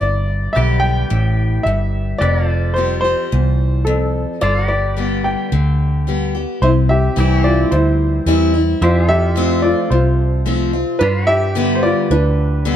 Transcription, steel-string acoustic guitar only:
0.01 G2
0.55 D3 G3 B3 G4
1.10 A2
1.67 G2
2.22 F2
2.76 F3 G3 C4 G4
3.04 C4 G4
3.32 E2
3.87 F2
4.41 G2
4.97 D3 G3 B3 G4
5.52 D3
6.07 D3 G3 B3 G4
6.35 B3 G4
6.63 C3
7.16 E3 G3 C4 E4
7.72 G2
8.26 E3 G3 C4 E4
8.54 C4 E4
8.82 F2
9.36 F3 A3 C4 F4
9.92 C3
10.46 F3 A3 C4 F4
10.73 C4 F4
11.01 G2
11.55 D3 G3 B3 G4
12.11 D3
12.65 D3 G3 B3 G4

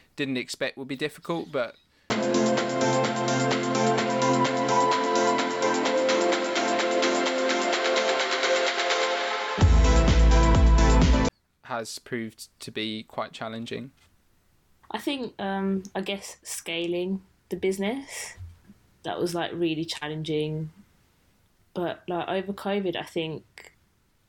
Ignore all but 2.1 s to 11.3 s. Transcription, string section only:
2.11 C3 A3 F4 C5
3.98 B5
5.86 C3 G3 D4 C5
9.61 C3 A3 E4 B4

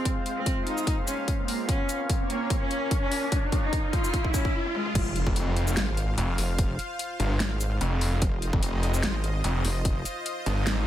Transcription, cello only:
0.37 C4
0.67 D#4
1.07 C#4
1.48 A#3
1.69 C#4
2.30 A#3
2.61 C#4
3.02 C#4
3.63 D#4
3.93 F4
4.34 C#4
4.75 G#3

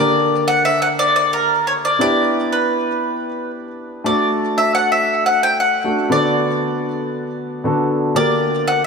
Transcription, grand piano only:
Already playing: D3 A#3 D4 G4 A#4
1.99 B3 D4 E4 G4
4.04 A3 D4 F#4 A4
5.84 A3 D4 F#4 A4
6.09 D3 B3 D4 F#4 A4
7.64 D3 B3 D4 F#4 A4
8.14 D3 A#3 D4 G4 A#4

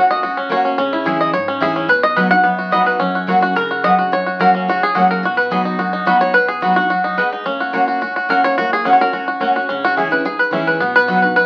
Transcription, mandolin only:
0.50 A#3 F#4 C#5 F#5
1.05 C#4 G#4 E5 G#5
1.60 C#4 G#4 E5 G#5
2.16 B3 F#4 D#5 B5
2.71 B3 F#4 D#5 B5
3.27 A#3 F#4 C#5 F#5
3.83 A#3 F#4 C#5 F#5
4.40 A#3 F#4 C#5 F#5
4.95 A#3 F#4 C#5 F#5
5.51 B3 F#4 D#5 B5
6.06 B3 F#4 D#5 B5
6.62 B3 F#4 D#5 B5
7.17 B3 F#4 D#5 B5
7.73 A#3 F#4 C#5 F#5
8.29 A#3 F#4 C#5 F#5
8.85 A#3 F#4 C#5 F#5
9.41 A#3 F#4 C#5 F#5
9.97 C#4 G#4 E5 G#5
10.52 C#4 G#4 E5 G#5
11.07 B3 F#4 D#5 B5

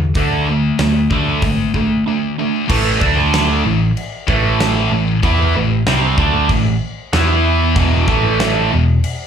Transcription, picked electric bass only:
Already playing: E2
0.16 D2
0.79 D2
1.11 D2
1.43 G#1
2.70 A1
3.02 D2
3.65 A1
4.28 A1
4.92 A1
5.24 E2
5.55 A1
5.88 C2
6.18 D2
6.50 A1
7.13 E2
7.76 E1
8.08 A1
8.73 E1

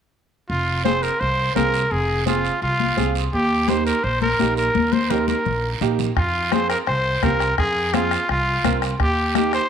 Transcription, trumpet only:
0.49 F4
0.85 C5
1.03 A#4
1.20 C5
1.56 A#4
1.92 G#4
2.27 F4
2.62 F4
3.33 G4
3.69 C5
3.86 A#4
4.04 C5
4.22 A#4
4.57 A#4
4.93 C5
5.11 A#4
5.29 A#4
6.17 F4
6.53 C5
6.70 A#4
6.88 C5
7.24 A#4
7.58 G#4
7.94 F4
8.30 F4
9.00 G4
9.36 G4
9.54 C5

